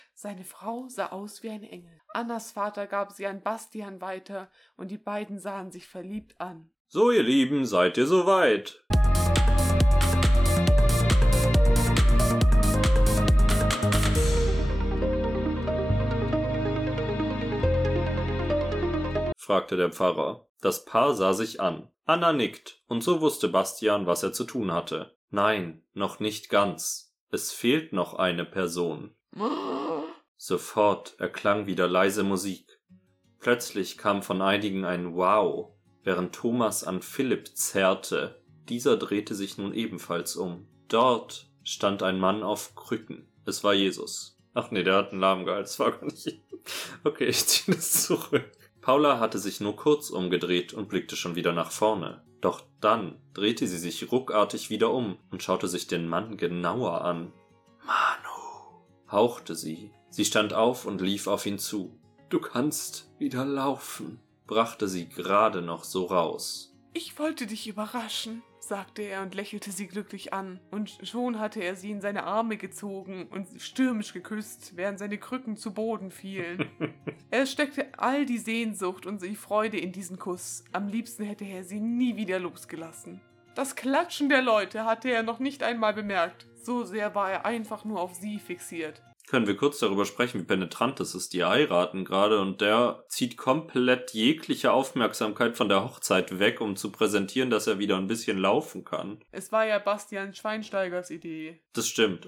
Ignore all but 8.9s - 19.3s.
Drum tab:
CC |----------------|----------------|----------------|x---------------|
HH |xxoxxxoxxxoxxxox|xxoxxxoxxxoxxxox|xxoxxxoxxxoxxxox|----------------|
CP |----x-----x-x---|----x-------x---|----x-----x-x-xx|----------------|
SD |-----r-----r----|-r---r----------|-r---r-----r----|----------------|
BD |o---o---o---o---|o---o---o---o---|o---o---o-------|----------------|

CC |----------------|----------------|
HH |----------------|----------------|
CP |----------------|----------------|
SD |----------------|----------------|
BD |----------------|----------------|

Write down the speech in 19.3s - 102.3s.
fragte der Pfarrer. Das Paar sah sich an. Anna nickt, und so wusste Bastian, was er zu tun hatte. Nein, noch nicht ganz. Es fehlt noch eine Person. Sofort erklang wieder leise Musik. Plötzlich kam von einigen ein Wow, während Thomas an Philipp zerrte. Dieser drehte sich nun ebenfalls um. Dort stand ein Mann auf Krücken. Es war Jesus. Ach nee, der hat einen Lahm gehalten, das war gar nicht. Okay, ich ziehe das zurück. Paula hatte sich nur kurz umgedreht und blickte schon wieder nach vorne. Doch dann drehte sie sich ruckartig wieder um und schaute sich den Mann genauer an. Manu, hauchte sie. Sie stand auf und lief auf ihn zu. Du kannst wieder laufen, brachte sie gerade noch so raus. Ich wollte dich überraschen, sagte er und lächelte sie glücklich an, und schon hatte er sie in seine Arme gezogen und stürmisch geküsst, während seine Krücken zu Boden fielen. er steckte all die Sehnsucht und die Freude in diesen Kuss. Am liebsten hätte er sie nie wieder losgelassen. Das Klatschen der Leute hatte er noch nicht einmal bemerkt. So sehr war er einfach nur auf sie fixiert. Können wir kurz darüber sprechen, wie penetrant es ist. Die heiraten gerade und der zieht komplett jegliche Aufmerksamkeit von der Hochzeit weg, um zu präsentieren, dass er wieder ein bisschen laufen kann. Es war ja Bastian Schweinsteigers Idee. Das stimmt.